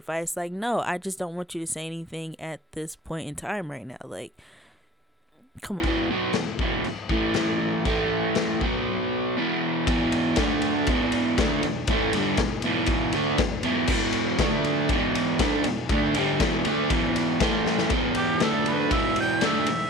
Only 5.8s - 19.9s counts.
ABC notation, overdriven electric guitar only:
X:1
M:4/4
L:1/8
Q:1/4=119
K:Alyd
V:1 name="Overdriven electric guitar" clef=bass
[E,,B,,E,] [B,,F,B,] [E,,B,,] [E,,B,,E,] z [A,,E,A,]3 | [A,,E,A,]3 [B,,F,B,]3 [E,,B,,E,]2 | [E,,B,,E,]2 [=D,A,=D]2 [E,,B,,E,]2 [D,A,D] [E,,B,,] | [A,,E,A,] [=G,,=D,=G,] [E,,B,,] [E,,B,,E,]2 [D,A,=D] [E,,B,,] [E,,B,,E,] |
[E,,B,,E,]2 [=D,A,=D]2 [E,,B,,E,]2 [D,A,D] [E,,B,,] | [=D,A,=D] [=G,,D,=G,] [E,,B,,E,] [D,A,D] [E,,B,,E,]2 [A,,E,A,]2 | [E,,B,,E,]2 [=D,A,=D]2 [E,,B,,E,]2 [D,A,D] [E,,B,,] |]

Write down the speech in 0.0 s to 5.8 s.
advice. Like, no, I just don't want you to say anything at this point in time right now. Like, come